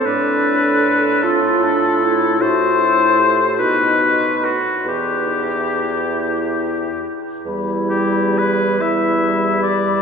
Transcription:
X:1
M:6/8
L:1/8
Q:3/8=48
K:Ddor
V:1 name="Flute"
z6 | [K:Em] z6 | z6 | b3 b3 |]
V:2 name="Oboe"
B3 A3 | [K:Em] c3 B2 F | G4- G z | z G B e2 d |]
V:3 name="Clarinet"
A3 F D E | [K:Em] F A G F2 z | E4- E z | E3 E3 |]
V:4 name="French horn"
D3 F3 | [K:Em] E3 ^D2 z | E4- E z | G,3 G,3 |]
V:5 name="Bassoon" clef=bass
A,,6 | [K:Em] A,,3 B,,2 z | E,,4- E,, z | E,,6 |]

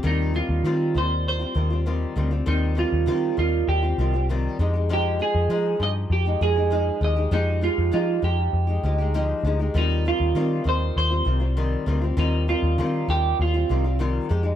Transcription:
X:1
M:4/4
L:1/16
Q:1/4=99
K:Eb
V:1 name="Clean electric guitar"
E2 F4 c2 c4 z4 | E2 F4 F2 G4 z4 | G2 A4 e2 G2 A4 e2 | E2 F2 F2 G8 z2 |
E2 F4 c2 c4 z4 | E2 F4 G2 F4 z4 |]
V:2 name="Nylon-string guitar"
[E,G,CF]2 [E,G,CF]2 [E,G,CF]2 [E,G,CF]3 [G,CF] [E,G,CF] [G,CF] [E,G,CF]2 [E,G,CF] [G,CF] | [E,G,CF]2 [E,G,CF]2 [E,G,CF]2 [E,G,CF]3 [G,CF] [E,G,CF] [G,CF] [E,G,CF]2 [F,A,EG] [A,EG] | [F,A,EG]2 [F,A,E]2 [F,A,E]2 [F,EG]3 [A,EG] [F,A,EG] [A,EG] [F,A,E]2 [F,A,EG] [A,EG] | [F,A,EG]2 [F,A,EG]2 [F,A,EG]2 [F,A,EG]3 [A,EG] [F,A,EG] [A,EG] [F,A,EG]2 [F,A,EG] [A,EG] |
[E,G,CF]2 [E,G,CF]2 [E,G,CF]2 [E,G,CF]3 [G,CF] [E,G,CF] [G,CF] [E,G,CF]2 [E,G,CF] [G,CF] | [E,G,CF]2 [E,G,CF]2 [E,G,CF]2 [E,G,CF]3 [G,CF] [E,G,CF] [G,CF] [E,G,CF]2 [F,A,EG] [A,EG] |]
V:3 name="Picked electric bass" clef=bass
E,,3 E,, E,2 E,,4 E,,4 D,,2 | E,,3 E,, E,2 E,,2 E,,2 C,,4 F,,2- | F,,3 F,, F,2 G,,2 F,,2 F,,4 E,,2 | F,,3 F,, F,2 F,,2 F,,2 D,,4 D,,2 |
E,,3 E,, E,2 E,,2 E,,2 C,,4 D,,2 | E,,3 E,, E,2 E,,2 E,,2 C,,4 F,,2 |]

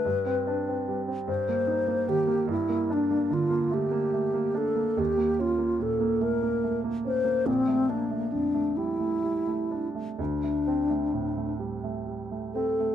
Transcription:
X:1
M:6/8
L:1/16
Q:3/8=48
K:Gdor
V:1 name="Alto flute"
=B4 z2 c4 G2 | E2 D2 F2 G4 A2 | G2 F2 A2 B4 c2 | C2 B,2 D2 E4 z2 |
D6 z4 A2 |]
V:2 name="Grand piano"
G,, C D C G, C G,, B, _E B, _E, B, | G,, B, D B, D, B, A, B, A, B, D B, | _E,, B, ^C B, B,, B, A, B, A, B, C B, | B,,, A, D A, F,, A, G, A, G, A, D A, |
D,, A, C A, A,, A, G, A, G, A, C A, |]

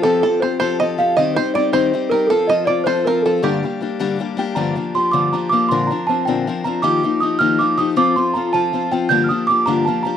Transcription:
X:1
M:6/8
L:1/16
Q:3/8=106
K:Gm
V:1 name="Celesta"
A2 A2 c2 c2 e2 f2 | e2 c2 d2 c4 B2 | A2 e2 d2 c2 B2 A2 | G8- G2 g2 |
b4 c'2 d'2 b2 d'2 | c'2 b2 a2 g4 b2 | d'4 e'2 f'2 d'2 e'2 | d'2 c'2 b2 a4 g2 |
g'3/2 f'/2 e'2 d'2 b2 a2 b2 |]
V:2 name="Five-string banjo"
A2 A2 c2 c2 e4 | e2 c2 d2 c4 B2 | A2 e2 d2 c2 B2 A2 | G8- G2 z2 |
z12 | z12 | z12 | z12 |
z12 |]
V:3 name="Steel-string acoustic guitar"
[F,CGA]2 [F,CGA]2 [F,CGA]2 [F,CGA]2 [F,CGA]2 [F,CGA]2 | [E,G,CEG]2 [G,CEG]2 [G,CEG]2 [E,G,CEG]2 [G,CEG]2 [G,CEG]2 | [F,CFA]2 [F,CFA]2 [F,CFA]2 [F,CFA]2 [F,CFA]2 [F,CFA]2 | [G,,D,G,B,DG]2 [G,B,DG]2 [G,B,DG]2 [G,,D,G,B,DG]2 [G,B,DG]2 [G,B,DG]2 |
[G,,D,F,B,DG]2 [F,B,DG]2 [F,B,DG]2 [G,,D,F,B,DG]2 [F,B,DG]2 [F,B,DG]2 | [B,,D,F,CDB]2 [F,CDB]2 [F,CDB]2 [B,,D,F,CDB]2 [F,CDB]2 [F,CDB]2 | [E,F,B,EG]2 [F,B,EG]2 [F,B,EG]2 [E,F,B,EG]2 [F,B,EG]2 [F,B,EG]2 | [F,CFA]2 [F,CFA]2 [F,CFA]2 [F,CFA]2 [F,CFA]2 [F,CFA]2 |
[G,,D,F,B,DG]2 [F,B,DG]2 [F,B,DG]2 [G,,D,F,B,DG]2 [F,B,DG]2 [F,B,DG]2 |]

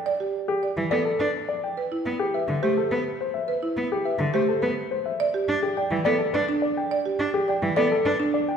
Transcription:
X:1
M:3/4
L:1/16
Q:1/4=105
K:Am
V:1 name="Grand piano"
z3 G z2 d A B z d g | z3 G e z c A B z c e | z3 G e z c A B z c e | z3 G g z d A B z d g |
z3 G g z d A B z d g |]
V:2 name="Marimba"
d G z2 d z A z d z3 | B E z2 B z G z B z3 | B E z2 B z G z B z3 | d G z2 d z A z d D z2 |
d G z2 d z A z d D z2 |]
V:3 name="Cello"
z4 z E, B, z D z3 | z2 B, z2 D, A, z B, z3 | z2 B, z2 D, A, z B, z3 | z2 D z2 E, B, z D z3 |
z2 D z2 E, B, z D z3 |]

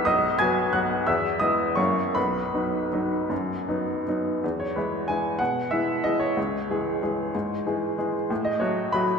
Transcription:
X:1
M:3/4
L:1/8
Q:1/4=182
K:B
V:1 name="Upright piano"
[dd']2 [gg']2 [ff']2 | [ee']2 [dd']2 [cc']2 | [Bb]6- | [Bb]4 z2 |
[K:E] z c B2 g2 | f2 e2 d c- | c6- | c4- c z |
z d c2 b2 |]
V:2 name="Upright piano" clef=bass
B,,,2 [F,B,F]2 [F,B,F]2 | E,,2 [G,B,E]2 [F,,F,A,E]2 | B,,,2 [F,B,D]2 [F,B,D]2 | F,,2 [F,B,D]2 [F,B,D]2 |
[K:E] E,,2 [E,G,E]2 [E,G,E]2 | B,,2 [E,G,E]2 [E,G,E]2 | C,,2 [E,G,G]2 [E,G,G]2 | G,,2 [E,G,G]2 [E,G,G]2 |
A,,2 [F,A,F]2 [F,A,F]2 |]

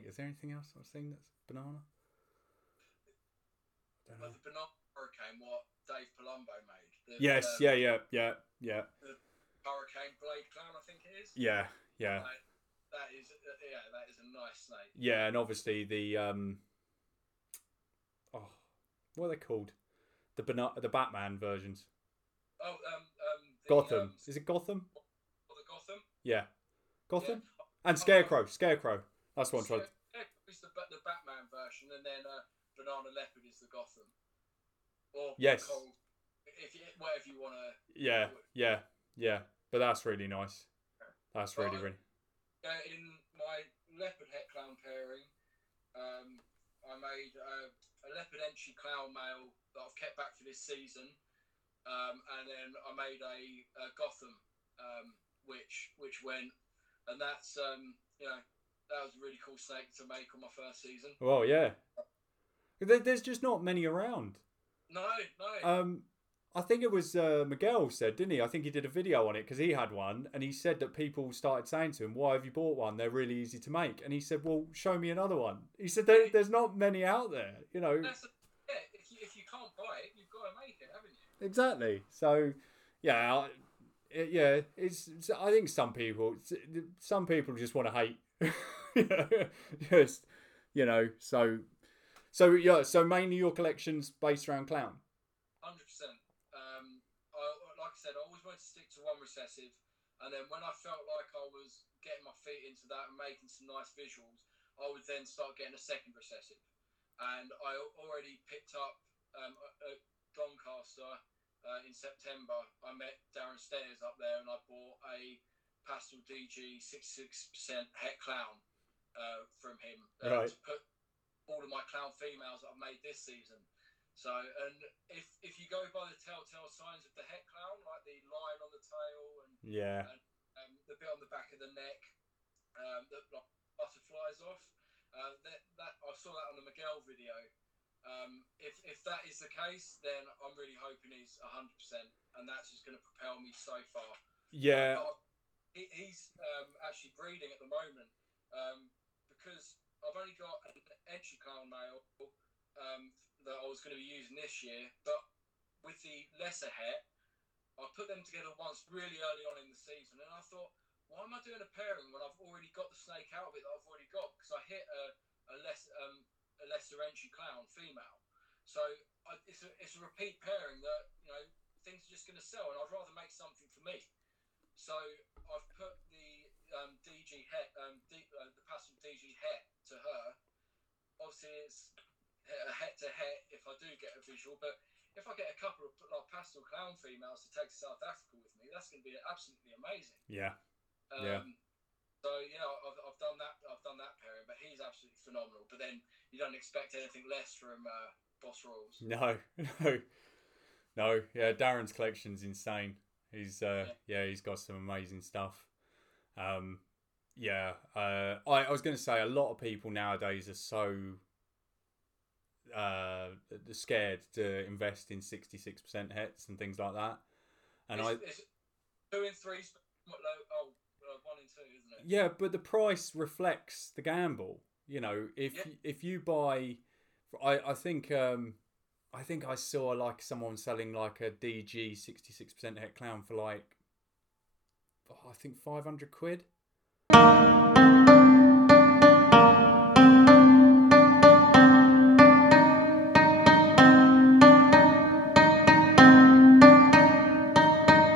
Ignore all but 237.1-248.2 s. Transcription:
X:1
M:7/8
L:1/8
Q:1/4=95
K:Cm
V:1 name="Koto"
B,2 C D2 D D | B,2 C D2 D D | C2 D E2 E E | C2 D E2 E E |
C2 D E2 E E |]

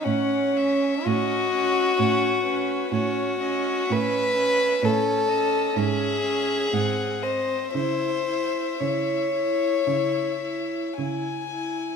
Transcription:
X:1
M:4/4
L:1/8
Q:1/4=61
K:C#m
V:1 name="Violin"
f e d2 c B c d | e2 c d e2 f d | e6 g2 |]
V:2 name="Violin"
C2 F4 F2 | B2 A2 G3 ^B | ^B2 c4 z2 |]
V:3 name="Viola"
C C C C C C C C | C C C C C C ^B, B, | E E E E E E E E |]
V:4 name="Cello" clef=bass
A,,2 A,,2 A,,2 A,,2 | A,,2 A,,2 G,,2 G,,2 | C,2 C,2 C,2 C,2 |]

